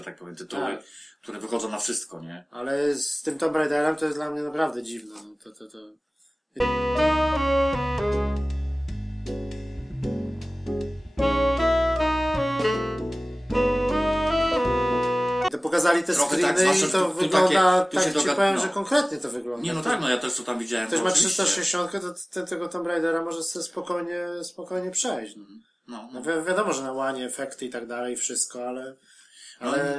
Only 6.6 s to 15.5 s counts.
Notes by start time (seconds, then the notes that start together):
6.60 C#2 G#3 B3 C#4 F#4 B4
6.95 E3 B3 D#4 A4 D#5, hi-hat pedal, ride
7.33 C#4 C#5, ride
7.73 C#2 B3 B4, ride
7.98 G#3 G#4, kick, ride
8.10 G#3 C#4 F#4 B4, hi-hat pedal
8.36 ride
8.50 ride
8.88 G#1, ride
9.26 G#3 C#4 F#4 B4, hi-hat pedal, ride
9.51 ride
9.78 B1
9.90 C2
10.03 F#1 G#3 C#4 F#4 B4, ride
10.41 hi-hat pedal, ride
10.66 G#3 C#4 F#4 G#4, ride
10.81 ride
11.05 muted upright bass stroke
11.17 B1 E3 A3 C#4 D#4 G#4 C#5, ride
11.57 F#3 B3 E4 A4 E5, hi-hat pedal, ride
11.96 D#4 D#5, ride
12.34 B1 C#4 C#5, ride
12.59 A4, snare, ride
12.64 A3
12.73 G3 C4 F4 A#4, hi-hat pedal
12.98 F#3 B3 E4 A4, ride
13.12 hi-hat pedal, ride
13.50 F#1 A3 D#4 G#4 B4 C#5, ride
13.54 B3
13.88 G#3 C#4 D#4 F#4 B4 D#5, hi-hat pedal, ride
14.13 ride
14.27 E5, ride
14.31 E4
14.40 snare
14.52 B4, muted upright bass stroke, snare
14.58 B3
14.64 B1 G3 C4 F4 A#4, ride
14.91 F#3 B3 E4 A4
15.03 hi-hat pedal, ride
15.28 ride
15.41 F#4 F#5, ride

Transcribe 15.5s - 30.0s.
to pokazali te Trochę screeny tak, i to że tu wygląda, takie- tu tak ci doga- powiem, no. że konkretnie to wygląda. Nie no tak, no ja też to tam widziałem. Ktoś to ma oczywiście. 360, to ten, tego Tomb Raidera może sobie spokojnie, spokojnie przejść. No. No, No no. wi wiadomo, że na łanie efekty i tak dalej, wszystko, ale... No, Ale,